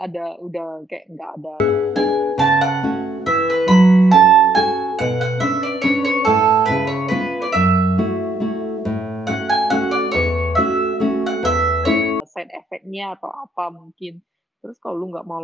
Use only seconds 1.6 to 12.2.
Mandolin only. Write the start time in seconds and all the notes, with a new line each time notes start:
Already playing: F#5
1.96 G#5
2.39 A5
2.61 F#5
3.26 E5
3.50 B4
3.68 B5
4.11 A5
4.55 G#5
4.99 F#5
5.21 F#5
5.40 E5
5.63 D5
5.82 C#5
6.05 C#5
6.25 A4
6.66 B4
6.87 C#5
7.09 B4
7.42 D5
7.52 E5
9.27 F#5
9.49 G#5
9.70 F#5
9.91 D5
10.11 C#5
10.55 E5
11.26 F#5
11.45 E5
11.85 C#5